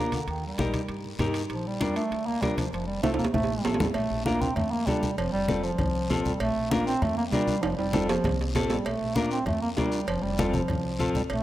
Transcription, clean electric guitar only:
Already playing: D4 F4
0.00 A#4
0.59 D#4 G4 A#4
1.20 D#4 G4 A#4
1.80 D4 F4 A#4
2.43 D4 F4 A#4
3.03 C4 F4 A4
3.65 C4 F4 A4
4.26 D4 F4 A#4
4.88 D4 F4 A4
5.48 C4 F4 A4
6.10 C4 F4 A4
6.72 D4 F4 A#4
7.33 D4 F4 A#4
7.93 C4 F4 A4
8.55 C4 F4 A4
9.16 D4 F4 A#4
9.77 D4 F4 A#4
10.38 C4 F4 A4
10.99 C4 F4 A4

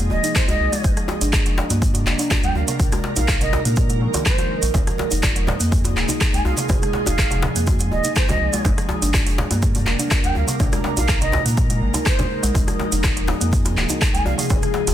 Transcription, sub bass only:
Already playing: F2
0.11 D#1
0.48 C2
0.60 C2
0.84 G1
1.21 G1
1.46 F1
1.70 G2
2.06 F1
2.43 D2
2.55 D2
2.80 A#1
3.17 A#1
3.41 G#1
3.65 A#2
4.62 A#1
4.75 F1
5.12 F1
5.36 D#1
5.60 F2
5.96 D#1
6.34 C2
6.45 C2
6.70 F1
7.07 F1
7.31 D#1
7.56 F2
7.92 D#1
8.29 C2
8.41 C2
8.65 G1
9.02 G1
9.26 F1
9.51 G2
9.87 F1
10.24 D2
10.36 D2
10.60 A#1
10.97 A#1
11.21 G#1
11.46 A#2
11.82 G#1
12.43 A#1
12.55 F1
12.92 F1
13.17 D#1
13.41 F2
13.77 D#1
14.14 C2
14.26 C2
14.50 F1
14.87 F1

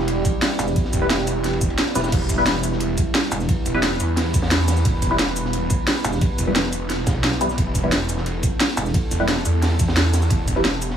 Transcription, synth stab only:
1.02 G3 E4 B4
1.95 G3 E4 B4
2.38 G3 E4 B4
3.74 G3 E4 B4
5.11 G3 E4 B4
6.47 G3 E4 B4
7.41 G3 E4 B4
7.83 G3 E4 B4
9.20 G3 E4 B4
10.56 G3 E4 B4

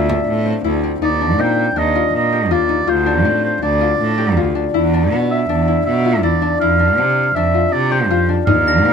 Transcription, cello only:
Already playing: D2
0.28 A2
0.65 D2
1.01 D#2
1.38 A#2
1.76 D#2
2.13 A#2
2.51 D#2
2.89 D2
3.25 A2
3.63 D2
4.01 A2
4.38 D2
4.74 E2
5.13 B2
5.49 E2
5.86 B2
6.24 E2
6.61 F2
6.99 C3
7.35 F2
7.72 C3
8.09 F2
8.47 D#2
8.84 A#2

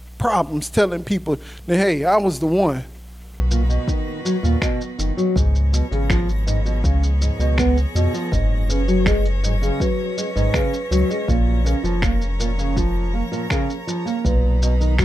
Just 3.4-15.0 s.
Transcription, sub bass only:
Already playing: B1
4.43 D#2
4.99 F#1
5.36 C#2
5.91 G#1
6.84 C#2
7.39 C#2
7.95 F2
8.32 F#1
10.36 G#1
10.91 C#2
11.28 A#1
11.83 F1
14.25 B1

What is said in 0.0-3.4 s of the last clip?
problems telling people that, hey, I was the one